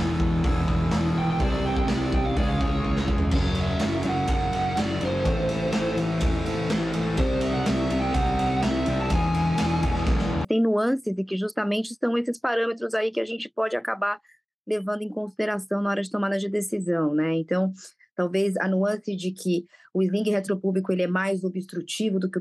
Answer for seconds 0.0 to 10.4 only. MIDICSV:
0, 0, Header, 1, 6, 480
1, 0, Start_track
1, 0, Tempo, 481541
1, 1405, Time_signature, 4, 2, 24, 8
1, 10415, End_track
2, 0, Start_track
2, 0, Title_t, "Lead electric guitar"
2, 0, Program_c, 0, 29
2, 1174, Note_on_c, 0, 79, 98
2, 1283, Note_off_c, 0, 79, 0
2, 1295, Note_on_c, 0, 79, 78
2, 1405, Note_on_c, 0, 74, 76
2, 1407, Note_off_c, 0, 79, 0
2, 1490, Note_off_c, 0, 74, 0
2, 1502, Note_on_c, 0, 74, 85
2, 1630, Note_off_c, 0, 74, 0
2, 1649, Note_on_c, 0, 79, 92
2, 1750, Note_off_c, 0, 79, 0
2, 1762, Note_on_c, 0, 79, 78
2, 1870, Note_on_c, 0, 74, 83
2, 1880, Note_off_c, 0, 79, 0
2, 1982, Note_off_c, 0, 74, 0
2, 1994, Note_on_c, 0, 74, 88
2, 2116, Note_off_c, 0, 74, 0
2, 2133, Note_on_c, 0, 79, 91
2, 2240, Note_on_c, 0, 77, 94
2, 2246, Note_off_c, 0, 79, 0
2, 2356, Note_off_c, 0, 77, 0
2, 2356, Note_on_c, 0, 74, 97
2, 2475, Note_off_c, 0, 74, 0
2, 2479, Note_on_c, 0, 77, 94
2, 2598, Note_off_c, 0, 77, 0
2, 2606, Note_on_c, 0, 73, 94
2, 3071, Note_off_c, 0, 73, 0
2, 3348, Note_on_c, 0, 73, 79
2, 3583, Note_off_c, 0, 73, 0
2, 3596, Note_on_c, 0, 76, 100
2, 4068, Note_on_c, 0, 78, 100
2, 4075, Note_off_c, 0, 76, 0
2, 4294, Note_off_c, 0, 78, 0
2, 4306, Note_on_c, 0, 78, 98
2, 4772, Note_on_c, 0, 74, 90
2, 4790, Note_off_c, 0, 78, 0
2, 5016, Note_off_c, 0, 74, 0
2, 5028, Note_on_c, 0, 72, 78
2, 5937, Note_off_c, 0, 72, 0
2, 7161, Note_on_c, 0, 72, 80
2, 7392, Note_on_c, 0, 76, 83
2, 7410, Note_off_c, 0, 72, 0
2, 7508, Note_off_c, 0, 76, 0
2, 7508, Note_on_c, 0, 78, 78
2, 7641, Note_off_c, 0, 78, 0
2, 7647, Note_on_c, 0, 76, 89
2, 7975, Note_off_c, 0, 76, 0
2, 7979, Note_on_c, 0, 79, 95
2, 8107, Note_off_c, 0, 79, 0
2, 8111, Note_on_c, 0, 78, 101
2, 8589, Note_off_c, 0, 78, 0
2, 8593, Note_on_c, 0, 76, 88
2, 8933, Note_off_c, 0, 76, 0
2, 8974, Note_on_c, 0, 81, 95
2, 9081, Note_off_c, 0, 81, 0
2, 9107, Note_on_c, 0, 80, 95
2, 10415, Note_off_c, 0, 80, 0
2, 10415, End_track
3, 0, Start_track
3, 0, Title_t, "Steel-string acoustic guitar"
3, 0, Program_c, 1, 25
3, 3299, Note_on_c, 1, 42, 70
3, 3309, Note_on_c, 1, 49, 83
3, 3309, Note_on_c, 1, 54, 82
3, 3314, Note_on_c, 1, 61, 91
3, 3318, Note_on_c, 1, 58, 82
3, 3321, Note_on_c, 1, 66, 87
3, 3527, Note_off_c, 1, 66, 0
3, 3531, Note_off_c, 1, 61, 0
3, 3537, Note_off_c, 1, 58, 0
3, 3539, Note_on_c, 1, 66, 65
3, 3543, Note_on_c, 1, 61, 61
3, 3545, Note_off_c, 1, 54, 0
3, 3549, Note_on_c, 1, 58, 55
3, 3557, Note_on_c, 1, 54, 52
3, 3761, Note_off_c, 1, 42, 0
3, 3768, Note_off_c, 1, 49, 0
3, 3773, Note_on_c, 1, 42, 78
3, 3775, Note_off_c, 1, 54, 0
3, 3775, Note_off_c, 1, 58, 0
3, 3779, Note_off_c, 1, 61, 0
3, 3780, Note_on_c, 1, 49, 81
3, 3784, Note_off_c, 1, 66, 0
3, 3787, Note_on_c, 1, 54, 80
3, 3787, Note_on_c, 1, 58, 88
3, 3791, Note_on_c, 1, 61, 92
3, 3796, Note_on_c, 1, 66, 87
3, 4013, Note_off_c, 1, 66, 0
3, 4020, Note_off_c, 1, 61, 0
3, 4025, Note_on_c, 1, 66, 68
3, 4030, Note_off_c, 1, 58, 0
3, 4032, Note_on_c, 1, 61, 60
3, 4037, Note_off_c, 1, 54, 0
3, 4042, Note_on_c, 1, 58, 59
3, 4049, Note_on_c, 1, 54, 57
3, 4269, Note_off_c, 1, 42, 0
3, 4273, Note_off_c, 1, 49, 0
3, 4498, Note_off_c, 1, 66, 0
3, 4505, Note_off_c, 1, 61, 0
3, 4510, Note_on_c, 1, 66, 74
3, 4513, Note_off_c, 1, 58, 0
3, 4515, Note_off_c, 1, 54, 0
3, 4517, Note_on_c, 1, 61, 63
3, 4525, Note_on_c, 1, 58, 61
3, 4527, Note_on_c, 1, 54, 59
3, 4751, Note_off_c, 1, 54, 0
3, 4760, Note_off_c, 1, 58, 0
3, 4763, Note_off_c, 1, 61, 0
3, 4763, Note_on_c, 1, 54, 70
3, 4768, Note_off_c, 1, 66, 0
3, 4772, Note_on_c, 1, 58, 64
3, 4775, Note_on_c, 1, 61, 77
3, 4780, Note_on_c, 1, 66, 83
3, 5230, Note_off_c, 1, 54, 0
3, 5234, Note_off_c, 1, 58, 0
3, 5236, Note_off_c, 1, 61, 0
3, 5238, Note_off_c, 1, 66, 0
3, 5242, Note_on_c, 1, 45, 93
3, 5244, Note_on_c, 1, 52, 86
3, 5251, Note_on_c, 1, 57, 86
3, 5252, Note_on_c, 1, 60, 86
3, 5254, Note_on_c, 1, 64, 95
3, 5262, Note_on_c, 1, 69, 86
3, 5479, Note_off_c, 1, 69, 0
3, 5484, Note_off_c, 1, 64, 0
3, 5487, Note_off_c, 1, 60, 0
3, 5491, Note_on_c, 1, 69, 69
3, 5495, Note_off_c, 1, 57, 0
3, 5496, Note_on_c, 1, 64, 67
3, 5499, Note_on_c, 1, 60, 58
3, 5507, Note_on_c, 1, 57, 55
3, 5719, Note_off_c, 1, 45, 0
3, 5721, Note_off_c, 1, 52, 0
3, 5726, Note_off_c, 1, 60, 0
3, 5728, Note_off_c, 1, 57, 0
3, 5729, Note_off_c, 1, 69, 0
3, 5731, Note_off_c, 1, 64, 0
3, 5731, Note_on_c, 1, 45, 82
3, 5732, Note_on_c, 1, 52, 84
3, 5738, Note_on_c, 1, 60, 92
3, 5740, Note_on_c, 1, 57, 86
3, 5741, Note_on_c, 1, 69, 91
3, 5743, Note_on_c, 1, 64, 87
3, 5952, Note_off_c, 1, 69, 0
3, 5957, Note_off_c, 1, 64, 0
3, 5964, Note_on_c, 1, 69, 69
3, 5966, Note_off_c, 1, 60, 0
3, 5967, Note_off_c, 1, 57, 0
3, 5969, Note_on_c, 1, 64, 67
3, 5978, Note_on_c, 1, 60, 58
3, 5979, Note_on_c, 1, 57, 52
3, 6208, Note_off_c, 1, 45, 0
3, 6209, Note_off_c, 1, 52, 0
3, 6424, Note_off_c, 1, 69, 0
3, 6429, Note_off_c, 1, 64, 0
3, 6436, Note_on_c, 1, 69, 70
3, 6438, Note_off_c, 1, 60, 0
3, 6441, Note_on_c, 1, 64, 68
3, 6442, Note_off_c, 1, 57, 0
3, 6450, Note_on_c, 1, 60, 68
3, 6453, Note_on_c, 1, 57, 59
3, 6666, Note_off_c, 1, 57, 0
3, 6668, Note_off_c, 1, 60, 0
3, 6677, Note_off_c, 1, 64, 0
3, 6678, Note_on_c, 1, 57, 68
3, 6680, Note_on_c, 1, 60, 74
3, 6681, Note_off_c, 1, 69, 0
3, 6689, Note_on_c, 1, 64, 79
3, 6693, Note_on_c, 1, 69, 75
3, 7147, Note_off_c, 1, 57, 0
3, 7148, Note_off_c, 1, 60, 0
3, 7153, Note_off_c, 1, 64, 0
3, 7155, Note_off_c, 1, 69, 0
3, 10415, End_track
4, 0, Start_track
4, 0, Title_t, "Distorted electric guitar"
4, 0, Program_c, 2, 30
4, 0, Note_on_c, 2, 40, 88
4, 0, Note_on_c, 2, 47, 99
4, 0, Note_on_c, 2, 52, 90
4, 0, Note_on_c, 2, 56, 100
4, 0, Note_on_c, 2, 59, 90
4, 0, Note_on_c, 2, 64, 95
4, 417, Note_off_c, 2, 40, 0
4, 424, Note_off_c, 2, 47, 0
4, 429, Note_on_c, 2, 40, 79
4, 430, Note_off_c, 2, 52, 0
4, 434, Note_off_c, 2, 56, 0
4, 436, Note_off_c, 2, 59, 0
4, 439, Note_off_c, 2, 64, 0
4, 447, Note_on_c, 2, 47, 86
4, 450, Note_on_c, 2, 52, 80
4, 458, Note_on_c, 2, 56, 81
4, 460, Note_on_c, 2, 59, 80
4, 470, Note_on_c, 2, 64, 88
4, 1382, Note_off_c, 2, 40, 0
4, 1392, Note_off_c, 2, 47, 0
4, 1393, Note_off_c, 2, 52, 0
4, 1397, Note_off_c, 2, 56, 0
4, 1397, Note_on_c, 2, 48, 85
4, 1398, Note_off_c, 2, 59, 0
4, 1403, Note_off_c, 2, 64, 0
4, 1404, Note_on_c, 2, 55, 83
4, 1410, Note_on_c, 2, 60, 94
4, 1420, Note_on_c, 2, 64, 97
4, 1422, Note_on_c, 2, 67, 97
4, 1433, Note_on_c, 2, 72, 105
4, 2347, Note_off_c, 2, 48, 0
4, 2350, Note_off_c, 2, 55, 0
4, 2353, Note_off_c, 2, 60, 0
4, 2358, Note_off_c, 2, 64, 0
4, 2359, Note_off_c, 2, 67, 0
4, 2360, Note_on_c, 2, 49, 93
4, 2364, Note_off_c, 2, 72, 0
4, 2370, Note_on_c, 2, 56, 93
4, 2380, Note_on_c, 2, 61, 102
4, 2387, Note_on_c, 2, 65, 97
4, 2394, Note_on_c, 2, 68, 103
4, 3307, Note_on_c, 2, 42, 83
4, 3308, Note_off_c, 2, 49, 0
4, 3313, Note_off_c, 2, 56, 0
4, 3318, Note_off_c, 2, 61, 0
4, 3321, Note_on_c, 2, 49, 90
4, 3322, Note_off_c, 2, 65, 0
4, 3323, Note_on_c, 2, 54, 100
4, 3325, Note_off_c, 2, 68, 0
4, 3777, Note_off_c, 2, 42, 0
4, 3789, Note_on_c, 2, 42, 76
4, 3791, Note_off_c, 2, 49, 0
4, 3794, Note_off_c, 2, 54, 0
4, 3803, Note_on_c, 2, 49, 79
4, 3806, Note_on_c, 2, 54, 96
4, 4022, Note_off_c, 2, 42, 0
4, 4029, Note_off_c, 2, 49, 0
4, 4034, Note_on_c, 2, 42, 75
4, 4037, Note_off_c, 2, 54, 0
4, 4041, Note_on_c, 2, 49, 79
4, 4049, Note_on_c, 2, 54, 74
4, 4252, Note_off_c, 2, 42, 0
4, 4263, Note_off_c, 2, 49, 0
4, 4264, Note_on_c, 2, 42, 91
4, 4269, Note_off_c, 2, 54, 0
4, 4274, Note_on_c, 2, 49, 104
4, 4281, Note_on_c, 2, 54, 100
4, 4742, Note_off_c, 2, 42, 0
4, 4754, Note_on_c, 2, 42, 90
4, 4758, Note_off_c, 2, 49, 0
4, 4763, Note_off_c, 2, 54, 0
4, 4770, Note_on_c, 2, 49, 90
4, 4774, Note_on_c, 2, 54, 91
4, 4977, Note_off_c, 2, 42, 0
4, 4986, Note_off_c, 2, 49, 0
4, 4989, Note_on_c, 2, 42, 85
4, 4992, Note_off_c, 2, 54, 0
4, 4998, Note_on_c, 2, 49, 83
4, 5004, Note_on_c, 2, 54, 84
4, 5222, Note_off_c, 2, 42, 0
4, 5226, Note_on_c, 2, 45, 92
4, 5227, Note_off_c, 2, 49, 0
4, 5230, Note_off_c, 2, 54, 0
4, 5233, Note_on_c, 2, 52, 99
4, 5237, Note_on_c, 2, 57, 98
4, 5701, Note_off_c, 2, 45, 0
4, 5713, Note_on_c, 2, 45, 75
4, 5720, Note_off_c, 2, 57, 0
4, 5721, Note_off_c, 2, 52, 0
4, 5725, Note_on_c, 2, 52, 80
4, 5732, Note_on_c, 2, 57, 86
4, 5945, Note_off_c, 2, 45, 0
4, 5957, Note_on_c, 2, 45, 87
4, 5958, Note_off_c, 2, 57, 0
4, 5962, Note_off_c, 2, 52, 0
4, 5966, Note_on_c, 2, 52, 79
4, 5970, Note_on_c, 2, 57, 83
4, 6192, Note_off_c, 2, 45, 0
4, 6204, Note_on_c, 2, 45, 91
4, 6205, Note_off_c, 2, 52, 0
4, 6208, Note_off_c, 2, 57, 0
4, 6209, Note_on_c, 2, 52, 89
4, 6220, Note_on_c, 2, 57, 94
4, 6667, Note_off_c, 2, 45, 0
4, 6679, Note_on_c, 2, 45, 87
4, 6680, Note_off_c, 2, 52, 0
4, 6681, Note_off_c, 2, 57, 0
4, 6684, Note_on_c, 2, 52, 93
4, 6693, Note_on_c, 2, 57, 91
4, 6907, Note_off_c, 2, 45, 0
4, 6917, Note_off_c, 2, 57, 0
4, 6919, Note_on_c, 2, 45, 86
4, 6923, Note_off_c, 2, 52, 0
4, 6927, Note_on_c, 2, 52, 82
4, 6929, Note_on_c, 2, 57, 97
4, 7138, Note_off_c, 2, 45, 0
4, 7142, Note_on_c, 2, 48, 97
4, 7153, Note_off_c, 2, 52, 0
4, 7153, Note_off_c, 2, 57, 0
4, 7157, Note_on_c, 2, 55, 98
4, 7165, Note_on_c, 2, 60, 92
4, 7617, Note_off_c, 2, 48, 0
4, 7629, Note_off_c, 2, 60, 0
4, 7629, Note_on_c, 2, 48, 78
4, 7630, Note_off_c, 2, 55, 0
4, 7641, Note_on_c, 2, 60, 87
4, 7642, Note_on_c, 2, 55, 85
4, 7863, Note_off_c, 2, 48, 0
4, 7870, Note_off_c, 2, 55, 0
4, 7875, Note_on_c, 2, 48, 80
4, 7878, Note_off_c, 2, 60, 0
4, 7882, Note_on_c, 2, 55, 92
4, 7890, Note_on_c, 2, 60, 88
4, 8099, Note_off_c, 2, 48, 0
4, 8105, Note_off_c, 2, 55, 0
4, 8111, Note_on_c, 2, 48, 92
4, 8112, Note_off_c, 2, 60, 0
4, 8117, Note_on_c, 2, 55, 105
4, 8124, Note_on_c, 2, 60, 104
4, 8586, Note_off_c, 2, 48, 0
4, 8593, Note_off_c, 2, 55, 0
4, 8597, Note_off_c, 2, 60, 0
4, 8598, Note_on_c, 2, 48, 81
4, 8605, Note_on_c, 2, 55, 98
4, 8609, Note_on_c, 2, 60, 104
4, 8828, Note_off_c, 2, 48, 0
4, 8832, Note_off_c, 2, 55, 0
4, 8840, Note_on_c, 2, 48, 82
4, 8844, Note_on_c, 2, 55, 88
4, 8845, Note_off_c, 2, 60, 0
4, 8857, Note_on_c, 2, 60, 99
4, 9068, Note_off_c, 2, 48, 0
4, 9070, Note_off_c, 2, 55, 0
4, 9075, Note_on_c, 2, 40, 92
4, 9076, Note_off_c, 2, 60, 0
4, 9089, Note_on_c, 2, 47, 101
4, 9092, Note_on_c, 2, 52, 106
4, 9546, Note_off_c, 2, 40, 0
4, 9554, Note_off_c, 2, 47, 0
4, 9558, Note_on_c, 2, 40, 83
4, 9560, Note_off_c, 2, 52, 0
4, 9566, Note_on_c, 2, 47, 85
4, 9571, Note_on_c, 2, 52, 88
4, 9797, Note_off_c, 2, 40, 0
4, 9801, Note_off_c, 2, 47, 0
4, 9809, Note_on_c, 2, 40, 79
4, 9813, Note_on_c, 2, 47, 84
4, 9814, Note_off_c, 2, 52, 0
4, 9826, Note_on_c, 2, 52, 94
4, 10033, Note_off_c, 2, 40, 0
4, 10036, Note_off_c, 2, 47, 0
4, 10041, Note_off_c, 2, 52, 0
4, 10045, Note_on_c, 2, 40, 94
4, 10048, Note_on_c, 2, 47, 108
4, 10053, Note_on_c, 2, 52, 115
4, 10415, Note_off_c, 2, 40, 0
4, 10415, Note_off_c, 2, 47, 0
4, 10415, Note_off_c, 2, 52, 0
4, 10415, End_track
5, 0, Start_track
5, 0, Title_t, "Fingered electric bass"
5, 0, Program_c, 3, 33
5, 0, Note_on_c, 3, 28, 98
5, 192, Note_off_c, 3, 28, 0
5, 202, Note_on_c, 3, 28, 88
5, 435, Note_off_c, 3, 28, 0
5, 683, Note_on_c, 3, 28, 86
5, 907, Note_off_c, 3, 28, 0
5, 913, Note_on_c, 3, 28, 93
5, 1144, Note_off_c, 3, 28, 0
5, 1150, Note_on_c, 3, 32, 81
5, 1389, Note_off_c, 3, 32, 0
5, 1395, Note_on_c, 3, 36, 91
5, 1621, Note_off_c, 3, 36, 0
5, 1627, Note_on_c, 3, 36, 89
5, 1852, Note_off_c, 3, 36, 0
5, 1858, Note_on_c, 3, 36, 96
5, 2103, Note_off_c, 3, 36, 0
5, 2123, Note_on_c, 3, 36, 86
5, 2356, Note_off_c, 3, 36, 0
5, 2360, Note_on_c, 3, 37, 90
5, 2594, Note_off_c, 3, 37, 0
5, 2601, Note_on_c, 3, 37, 85
5, 2829, Note_off_c, 3, 37, 0
5, 2835, Note_on_c, 3, 37, 88
5, 3065, Note_off_c, 3, 37, 0
5, 3071, Note_on_c, 3, 29, 82
5, 3307, Note_off_c, 3, 29, 0
5, 3313, Note_on_c, 3, 30, 85
5, 3718, Note_off_c, 3, 30, 0
5, 3798, Note_on_c, 3, 30, 89
5, 4001, Note_off_c, 3, 30, 0
5, 4054, Note_on_c, 3, 30, 83
5, 4250, Note_off_c, 3, 30, 0
5, 4271, Note_on_c, 3, 30, 84
5, 4477, Note_off_c, 3, 30, 0
5, 4518, Note_on_c, 3, 30, 81
5, 4721, Note_off_c, 3, 30, 0
5, 4762, Note_on_c, 3, 30, 82
5, 4964, Note_off_c, 3, 30, 0
5, 5000, Note_on_c, 3, 30, 79
5, 5202, Note_off_c, 3, 30, 0
5, 5245, Note_on_c, 3, 33, 92
5, 5645, Note_off_c, 3, 33, 0
5, 5737, Note_on_c, 3, 33, 89
5, 5932, Note_off_c, 3, 33, 0
5, 5976, Note_on_c, 3, 33, 81
5, 6172, Note_off_c, 3, 33, 0
5, 6204, Note_on_c, 3, 28, 80
5, 6404, Note_off_c, 3, 28, 0
5, 6450, Note_on_c, 3, 45, 79
5, 6648, Note_off_c, 3, 45, 0
5, 6686, Note_on_c, 3, 33, 83
5, 6886, Note_off_c, 3, 33, 0
5, 6940, Note_on_c, 3, 33, 86
5, 7160, Note_off_c, 3, 33, 0
5, 7160, Note_on_c, 3, 36, 86
5, 7563, Note_off_c, 3, 36, 0
5, 7649, Note_on_c, 3, 36, 89
5, 7847, Note_off_c, 3, 36, 0
5, 7876, Note_on_c, 3, 36, 82
5, 8080, Note_off_c, 3, 36, 0
5, 8116, Note_on_c, 3, 36, 88
5, 8320, Note_off_c, 3, 36, 0
5, 8374, Note_on_c, 3, 36, 81
5, 8570, Note_off_c, 3, 36, 0
5, 8608, Note_on_c, 3, 36, 90
5, 8807, Note_off_c, 3, 36, 0
5, 8843, Note_on_c, 3, 36, 80
5, 9043, Note_off_c, 3, 36, 0
5, 9073, Note_on_c, 3, 28, 90
5, 9478, Note_off_c, 3, 28, 0
5, 9572, Note_on_c, 3, 28, 94
5, 9769, Note_off_c, 3, 28, 0
5, 9803, Note_on_c, 3, 28, 90
5, 10003, Note_off_c, 3, 28, 0
5, 10039, Note_on_c, 3, 35, 90
5, 10241, Note_off_c, 3, 35, 0
5, 10309, Note_on_c, 3, 40, 88
5, 10415, Note_off_c, 3, 40, 0
5, 10415, End_track
6, 0, Start_track
6, 0, Title_t, "Drums"
6, 199, Note_on_c, 9, 36, 89
6, 298, Note_off_c, 9, 36, 0
6, 440, Note_on_c, 9, 36, 112
6, 440, Note_on_c, 9, 46, 50
6, 540, Note_off_c, 9, 36, 0
6, 540, Note_off_c, 9, 46, 0
6, 678, Note_on_c, 9, 36, 81
6, 777, Note_off_c, 9, 36, 0
6, 908, Note_on_c, 9, 46, 50
6, 911, Note_on_c, 9, 38, 105
6, 1008, Note_off_c, 9, 46, 0
6, 1011, Note_off_c, 9, 38, 0
6, 1386, Note_on_c, 9, 46, 53
6, 1396, Note_on_c, 9, 36, 104
6, 1486, Note_off_c, 9, 46, 0
6, 1495, Note_off_c, 9, 36, 0
6, 1759, Note_on_c, 9, 36, 83
6, 1859, Note_off_c, 9, 36, 0
6, 1872, Note_on_c, 9, 46, 59
6, 1875, Note_on_c, 9, 38, 115
6, 1972, Note_off_c, 9, 46, 0
6, 1975, Note_off_c, 9, 38, 0
6, 2001, Note_on_c, 9, 38, 31
6, 2100, Note_off_c, 9, 38, 0
6, 2118, Note_on_c, 9, 36, 91
6, 2217, Note_off_c, 9, 36, 0
6, 2359, Note_on_c, 9, 36, 102
6, 2363, Note_on_c, 9, 46, 54
6, 2459, Note_off_c, 9, 36, 0
6, 2463, Note_off_c, 9, 46, 0
6, 2599, Note_on_c, 9, 36, 79
6, 2699, Note_off_c, 9, 36, 0
6, 2836, Note_on_c, 9, 36, 61
6, 2935, Note_off_c, 9, 36, 0
6, 2956, Note_on_c, 9, 38, 64
6, 3056, Note_off_c, 9, 38, 0
6, 3071, Note_on_c, 9, 36, 82
6, 3171, Note_off_c, 9, 36, 0
6, 3172, Note_on_c, 9, 43, 88
6, 3272, Note_off_c, 9, 43, 0
6, 3302, Note_on_c, 9, 49, 104
6, 3309, Note_on_c, 9, 36, 102
6, 3402, Note_off_c, 9, 49, 0
6, 3408, Note_off_c, 9, 36, 0
6, 3537, Note_on_c, 9, 51, 69
6, 3636, Note_off_c, 9, 51, 0
6, 3783, Note_on_c, 9, 51, 92
6, 3786, Note_on_c, 9, 38, 110
6, 3882, Note_off_c, 9, 51, 0
6, 3885, Note_off_c, 9, 38, 0
6, 4014, Note_on_c, 9, 51, 66
6, 4113, Note_off_c, 9, 51, 0
6, 4261, Note_on_c, 9, 51, 88
6, 4270, Note_on_c, 9, 36, 101
6, 4360, Note_off_c, 9, 51, 0
6, 4369, Note_off_c, 9, 36, 0
6, 4514, Note_on_c, 9, 51, 61
6, 4614, Note_off_c, 9, 51, 0
6, 4754, Note_on_c, 9, 51, 87
6, 4757, Note_on_c, 9, 38, 98
6, 4854, Note_off_c, 9, 51, 0
6, 4857, Note_off_c, 9, 38, 0
6, 4992, Note_on_c, 9, 51, 64
6, 5091, Note_off_c, 9, 51, 0
6, 5236, Note_on_c, 9, 51, 85
6, 5237, Note_on_c, 9, 36, 104
6, 5336, Note_off_c, 9, 51, 0
6, 5337, Note_off_c, 9, 36, 0
6, 5470, Note_on_c, 9, 51, 72
6, 5569, Note_off_c, 9, 51, 0
6, 5706, Note_on_c, 9, 51, 98
6, 5709, Note_on_c, 9, 38, 104
6, 5806, Note_off_c, 9, 51, 0
6, 5809, Note_off_c, 9, 38, 0
6, 5955, Note_on_c, 9, 51, 72
6, 6055, Note_off_c, 9, 51, 0
6, 6186, Note_on_c, 9, 51, 97
6, 6195, Note_on_c, 9, 36, 102
6, 6285, Note_off_c, 9, 51, 0
6, 6294, Note_off_c, 9, 36, 0
6, 6438, Note_on_c, 9, 51, 69
6, 6537, Note_off_c, 9, 51, 0
6, 6676, Note_on_c, 9, 51, 85
6, 6679, Note_on_c, 9, 38, 102
6, 6775, Note_off_c, 9, 51, 0
6, 6778, Note_off_c, 9, 38, 0
6, 6911, Note_on_c, 9, 51, 74
6, 7011, Note_off_c, 9, 51, 0
6, 7149, Note_on_c, 9, 51, 89
6, 7156, Note_on_c, 9, 36, 107
6, 7249, Note_off_c, 9, 51, 0
6, 7256, Note_off_c, 9, 36, 0
6, 7385, Note_on_c, 9, 51, 72
6, 7485, Note_off_c, 9, 51, 0
6, 7635, Note_on_c, 9, 51, 99
6, 7638, Note_on_c, 9, 38, 117
6, 7735, Note_off_c, 9, 51, 0
6, 7738, Note_off_c, 9, 38, 0
6, 7878, Note_on_c, 9, 51, 72
6, 7978, Note_off_c, 9, 51, 0
6, 8117, Note_on_c, 9, 51, 85
6, 8118, Note_on_c, 9, 36, 105
6, 8217, Note_off_c, 9, 36, 0
6, 8217, Note_off_c, 9, 51, 0
6, 8363, Note_on_c, 9, 51, 66
6, 8463, Note_off_c, 9, 51, 0
6, 8597, Note_on_c, 9, 51, 82
6, 8600, Note_on_c, 9, 38, 104
6, 8696, Note_off_c, 9, 51, 0
6, 8699, Note_off_c, 9, 38, 0
6, 8832, Note_on_c, 9, 51, 67
6, 8931, Note_off_c, 9, 51, 0
6, 9071, Note_on_c, 9, 51, 92
6, 9076, Note_on_c, 9, 36, 105
6, 9171, Note_off_c, 9, 51, 0
6, 9176, Note_off_c, 9, 36, 0
6, 9314, Note_on_c, 9, 51, 67
6, 9414, Note_off_c, 9, 51, 0
6, 9547, Note_on_c, 9, 51, 103
6, 9550, Note_on_c, 9, 38, 112
6, 9647, Note_off_c, 9, 51, 0
6, 9650, Note_off_c, 9, 38, 0
6, 9796, Note_on_c, 9, 51, 75
6, 9799, Note_on_c, 9, 36, 86
6, 9896, Note_off_c, 9, 51, 0
6, 9898, Note_off_c, 9, 36, 0
6, 9915, Note_on_c, 9, 38, 33
6, 10014, Note_off_c, 9, 38, 0
6, 10029, Note_on_c, 9, 38, 61
6, 10035, Note_on_c, 9, 36, 113
6, 10129, Note_off_c, 9, 38, 0
6, 10135, Note_off_c, 9, 36, 0
6, 10154, Note_on_c, 9, 38, 62
6, 10253, Note_off_c, 9, 38, 0
6, 10269, Note_on_c, 9, 48, 68
6, 10369, Note_off_c, 9, 48, 0
6, 10379, Note_on_c, 9, 48, 66
6, 10415, Note_off_c, 9, 48, 0
6, 10415, End_track
0, 0, End_of_file